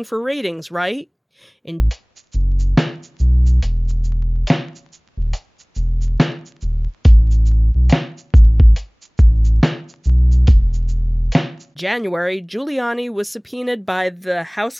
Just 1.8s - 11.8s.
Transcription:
1.91 closed hi-hat medium
1.91 shaker medium
2.16 shaker soft
2.32 2.74 F#1 loud
2.32 shaker soft
2.59 shaker soft
2.77 snare loud
2.77 closed hi-hat medium
2.77 shaker medium
3.03 shaker soft
3.19 3.60 B1 medium
3.19 shaker soft
3.46 shaker medium
3.63 4.44 E1 loud
3.63 closed hi-hat medium
3.63 shaker medium
3.88 shaker soft
4.04 shaker soft
4.47 snare loud
4.47 closed hi-hat medium
4.47 shaker medium
4.75 shaker soft
4.93 shaker soft
5.17 5.33 D#1 medium
5.33 closed hi-hat medium
5.33 shaker medium
5.59 shaker soft
5.75 6.16 E1 medium
5.75 shaker soft
6.02 shaker soft
6.20 snare loud
6.20 closed hi-hat medium
6.20 shaker medium
6.46 shaker soft
6.61 6.87 D#1 medium
6.61 shaker soft
7.05 7.70 A1 loud
7.05 kick loud
7.05 closed hi-hat medium
7.05 shaker medium
7.31 shaker soft
7.46 shaker soft
7.75 7.90 B1 medium
7.89 snare loud
7.89 closed hi-hat medium
7.89 shaker medium
8.18 shaker soft
8.34 8.74 A1 medium
8.34 kick medium
8.34 shaker soft
8.60 kick medium
8.76 closed hi-hat medium
8.76 shaker medium
9.02 shaker soft
9.18 9.59 A1 loud
9.18 kick medium
9.18 shaker medium
9.45 shaker soft
9.63 snare loud
9.63 closed hi-hat medium
9.63 shaker medium
9.89 shaker soft
10.04 10.45 B1 medium
10.04 shaker soft
10.31 shaker medium
10.47 11.30 E1 loud
10.47 kick loud
10.47 closed hi-hat medium
10.47 shaker medium
10.74 shaker soft
10.88 shaker soft
11.32 snare loud
11.32 closed hi-hat medium
11.32 shaker medium
11.60 shaker soft

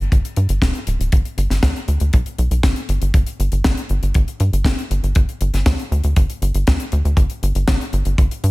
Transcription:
0.12 0.22 G1 loud
0.12 kick loud
0.12 closed hi-hat medium
0.25 closed hi-hat medium
0.36 0.47 G2 medium
0.36 closed hi-hat medium
0.49 0.60 G1 medium
0.49 closed hi-hat medium
0.62 0.72 D1 loud
0.62 kick loud
0.62 snare loud
0.62 closed hi-hat medium
0.75 closed hi-hat medium
0.87 0.98 D1 medium
0.87 closed hi-hat medium
1.00 1.10 D1 medium
1.00 closed hi-hat medium
1.12 1.23 G1 loud
1.12 kick loud
1.12 closed hi-hat loud
1.25 closed hi-hat soft
1.38 1.48 G1 loud
1.38 closed hi-hat medium
1.50 1.61 G1 medium
1.50 snare soft
1.50 closed hi-hat medium
1.63 1.73 D2 loud
1.63 kick loud
1.63 snare loud
1.63 closed hi-hat loud
1.76 closed hi-hat soft
1.88 1.98 D2 medium
1.88 closed hi-hat medium
2.00 2.11 D2 medium
2.00 closed hi-hat medium
2.13 2.24 B1 loud
2.13 kick loud
2.13 closed hi-hat loud
2.26 closed hi-hat medium
2.38 2.49 B1 loud
2.38 closed hi-hat medium
2.51 2.61 B1 medium
2.51 closed hi-hat medium
2.63 2.74 G1 loud
2.63 kick loud
2.63 snare loud
2.63 closed hi-hat medium
2.76 closed hi-hat medium
2.89 2.99 G1 medium
2.89 closed hi-hat medium
3.02 3.12 G1 medium
3.02 closed hi-hat medium
3.14 3.24 G1 loud
3.14 kick loud
3.14 closed hi-hat loud
3.26 closed hi-hat medium
3.39 3.50 G1 loud
3.39 closed hi-hat medium
3.52 3.62 G1 medium
3.52 closed hi-hat medium
3.64 3.75 G1 loud
3.64 kick loud
3.64 snare loud
3.64 closed hi-hat medium
3.77 closed hi-hat medium
3.89 4.00 G1 loud
3.89 closed hi-hat soft
4.03 4.13 G1 medium
4.03 closed hi-hat soft
4.14 4.25 G1 loud
4.14 kick loud
4.14 closed hi-hat loud
4.28 closed hi-hat medium
4.40 4.50 G2 medium
4.40 closed hi-hat medium
4.53 4.63 G1 medium
4.53 closed hi-hat medium
4.64 4.75 G1 loud
4.64 kick loud
4.64 snare loud
4.64 closed hi-hat medium
4.79 closed hi-hat medium
4.90 5.01 G1 medium
4.90 closed hi-hat medium
5.03 5.14 G1 medium
5.03 closed hi-hat medium
5.15 5.26 G1 loud
5.15 kick loud
5.15 closed hi-hat loud
5.29 closed hi-hat soft
5.41 5.51 G1 medium
5.41 closed hi-hat medium
5.54 5.64 G1 medium
5.54 snare soft
5.54 closed hi-hat medium
5.66 5.76 D2 loud
5.66 kick loud
5.66 snare loud
5.66 closed hi-hat medium
5.79 closed hi-hat soft
5.91 6.02 D2 loud
5.91 closed hi-hat soft
6.04 6.14 D2 medium
6.04 closed hi-hat soft
6.16 6.27 G1 loud
6.16 kick loud
6.16 closed hi-hat medium
6.30 closed hi-hat medium
6.42 6.52 G1 medium
6.42 closed hi-hat medium
6.54 6.65 G1 medium
6.54 closed hi-hat medium
6.67 6.78 D2 loud
6.67 kick loud
6.67 snare loud
6.67 closed hi-hat medium
6.80 closed hi-hat medium
6.92 7.03 D2 medium
6.92 closed hi-hat medium
7.05 7.15 D2 medium
7.05 closed hi-hat soft
7.17 7.28 G1 loud
7.17 kick loud
7.17 closed hi-hat medium
7.30 closed hi-hat soft
7.43 7.53 G1 medium
7.43 closed hi-hat medium
7.55 7.66 G1 medium
7.55 closed hi-hat medium
7.68 7.78 G1 loud
7.68 kick loud
7.68 snare loud
7.68 closed hi-hat loud
7.81 closed hi-hat soft
7.93 8.03 G1 medium
7.93 closed hi-hat soft
8.05 8.16 G1 medium
8.05 closed hi-hat soft
8.18 8.29 G1 loud
8.18 kick loud
8.18 closed hi-hat medium
8.31 closed hi-hat medium
8.44 8.50 G2 medium
8.44 closed hi-hat medium

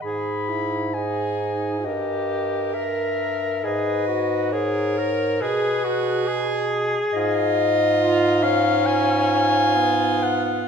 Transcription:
0.02 1.87 G#2 medium
0.02 0.91 G#4 medium
0.02 0.50 G#4 medium
0.02 0.95 B5 medium
0.49 0.96 E4 medium
0.94 1.87 D#4 medium
0.94 1.85 G#4 medium
0.94 1.86 G#5 medium
1.85 3.65 G2 medium
1.85 2.76 G4 medium
1.85 3.61 A#4 medium
1.85 2.73 D#5 medium
2.74 3.65 A#4 medium
2.74 3.66 E5 loud
3.64 5.41 G#2 medium
3.64 4.07 G#4 medium
3.64 4.54 B4 medium
3.64 4.54 D#5 medium
4.07 4.54 F#4 medium
4.52 4.99 G#4 medium
4.52 5.44 A#4 medium
4.52 5.42 C#5 loud
4.97 5.43 A#4 medium
5.41 6.97 B2 medium
5.41 5.86 G#4 medium
5.41 6.97 G#4 medium
5.41 6.70 B4 loud
5.84 6.28 F#4 medium
6.27 7.75 G#4 medium
7.13 10.67 G#2 loud
7.13 8.82 F4 medium
7.13 8.45 D#5 loud
8.00 8.44 F4 medium
8.43 9.78 C#4 medium
8.43 8.88 F5 loud
8.85 10.67 F4 medium
8.85 10.25 G#5 loud
9.76 10.67 B3 medium
10.23 10.67 F#5 loud

